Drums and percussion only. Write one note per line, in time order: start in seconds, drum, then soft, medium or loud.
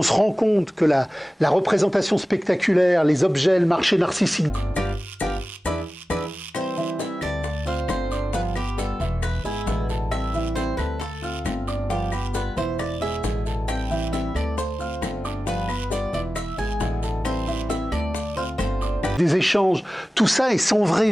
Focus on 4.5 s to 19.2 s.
4.54 high bongo soft
4.54 short guiro medium
4.54 maracas soft
4.76 low bongo loud
4.76 long guiro loud
4.76 claves medium
4.76 maracas medium
5.20 low bongo loud
5.20 long guiro loud
5.20 claves loud
5.20 maracas loud
5.65 low bongo loud
5.65 long guiro medium
5.65 claves medium
5.65 maracas medium
6.10 low bongo medium
6.10 long guiro loud
6.10 claves medium
6.10 maracas medium
6.54 high bongo medium
6.54 long guiro medium
6.54 claves medium
6.54 maracas medium
6.77 maracas soft
6.99 high bongo medium
6.99 short guiro medium
6.99 maracas medium
7.21 short guiro medium
7.21 claves medium
7.21 maracas soft
7.44 high bongo medium
7.44 long guiro medium
7.44 maracas medium
7.66 maracas soft
7.88 high bongo medium
7.88 low bongo medium
7.88 short guiro medium
7.88 claves medium
7.88 maracas medium
8.11 short guiro medium
8.11 maracas soft
8.33 high bongo medium
8.33 long guiro medium
8.33 maracas medium
8.56 high bongo soft
8.56 claves medium
8.56 maracas soft
8.78 high bongo medium
8.78 short guiro medium
8.78 maracas medium
9.00 short guiro medium
9.00 maracas soft
9.22 high bongo medium
9.22 long guiro medium
9.22 claves medium
9.22 maracas medium
9.45 high bongo soft
9.45 maracas soft
9.67 high bongo medium
9.67 low bongo medium
9.67 short guiro medium
9.67 maracas medium
9.89 high bongo soft
9.89 short guiro medium
9.89 maracas soft
10.12 high bongo medium
10.12 long guiro medium
10.12 claves medium
10.12 maracas medium
10.34 maracas soft
10.56 high bongo medium
10.56 short guiro medium
10.56 maracas medium
10.78 short guiro medium
10.78 claves medium
10.78 maracas soft
11.01 high bongo medium
11.01 long guiro medium
11.01 maracas medium
11.23 maracas soft
11.45 high bongo medium
11.45 low bongo medium
11.45 short guiro medium
11.45 claves medium
11.45 maracas medium
11.67 short guiro medium
11.67 maracas soft
11.90 high bongo medium
11.90 long guiro medium
11.90 maracas medium
12.12 high bongo soft
12.12 claves medium
12.12 maracas soft
12.34 high bongo medium
12.34 short guiro medium
12.34 maracas medium
12.57 short guiro medium
12.57 maracas soft
12.79 high bongo medium
12.79 long guiro medium
12.79 claves medium
12.79 maracas medium
13.01 high bongo soft
13.01 maracas soft
13.24 high bongo medium
13.24 low bongo medium
13.24 short guiro medium
13.24 maracas medium
13.46 high bongo soft
13.46 short guiro medium
13.46 maracas soft
13.68 high bongo medium
13.68 long guiro medium
13.68 claves medium
13.68 maracas medium
13.91 maracas soft
14.13 high bongo medium
14.13 short guiro medium
14.13 maracas medium
14.36 short guiro medium
14.36 claves medium
14.36 maracas soft
14.58 high bongo medium
14.58 long guiro medium
14.58 maracas medium
14.80 maracas soft
15.02 high bongo medium
15.02 low bongo medium
15.02 short guiro medium
15.02 claves medium
15.02 maracas medium
15.25 short guiro medium
15.25 maracas soft
15.47 high bongo medium
15.47 long guiro medium
15.47 maracas medium
15.69 high bongo soft
15.69 claves medium
15.69 maracas soft
15.91 high bongo medium
15.91 short guiro medium
15.91 maracas medium
16.13 short guiro medium
16.13 maracas soft
16.36 high bongo medium
16.36 long guiro medium
16.36 claves medium
16.36 maracas medium
16.58 high bongo soft
16.58 maracas soft
16.80 high bongo medium
16.80 low bongo medium
16.80 short guiro medium
16.80 maracas medium
17.03 high bongo soft
17.03 short guiro medium
17.03 maracas soft
17.25 high bongo medium
17.25 long guiro medium
17.25 claves medium
17.25 maracas medium
17.48 maracas soft
17.69 high bongo medium
17.69 short guiro medium
17.69 maracas medium
17.92 short guiro medium
17.92 claves medium
17.92 maracas soft
18.14 high bongo medium
18.14 long guiro medium
18.14 maracas medium
18.38 maracas soft
18.59 high bongo medium
18.59 low bongo medium
18.59 short guiro medium
18.59 claves medium
18.59 maracas medium
18.81 short guiro medium
18.81 maracas soft
19.03 low bongo loud
19.03 long guiro loud
19.03 claves loud
19.03 maracas loud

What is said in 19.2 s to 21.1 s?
des échanges, tout ça est sans vraie